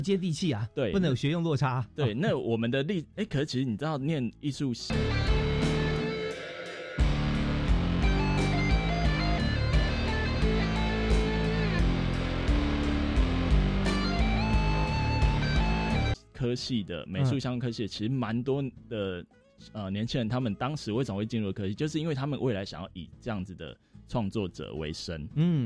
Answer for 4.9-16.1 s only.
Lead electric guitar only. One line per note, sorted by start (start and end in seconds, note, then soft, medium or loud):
4.94 5.10 A4 medium
5.11 5.27 G4 loud
5.28 5.61 A4 loud
5.63 6.29 A4 loud
8.04 8.19 G5 loud
8.20 8.37 A5 medium
8.37 8.53 G5 medium
8.53 8.70 F5 medium
8.69 8.87 G5 medium
8.90 9.05 F5 loud
9.05 9.20 D5 medium
9.20 9.38 F5 medium
9.38 9.55 D5 medium
9.55 9.72 C5 loud
9.73 9.89 D5 medium
9.89 10.06 C5 loud
10.07 10.24 A4 medium
10.26 10.42 C5 medium
10.42 10.59 A4 medium
10.61 10.76 G4 loud
10.76 11.09 A4 loud
11.10 11.77 A4 loud
13.86 14.04 D5 loud
14.04 14.20 F5 medium
14.20 14.36 G5 medium
14.37 15.37 A5 loud
15.42 15.60 G5 medium
15.60 15.92 A5 loud
15.95 16.14 G5 medium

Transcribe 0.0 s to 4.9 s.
接地气啊，对不能有学用落差。对，哦那我们的例，哎、可是其实你知道，念艺术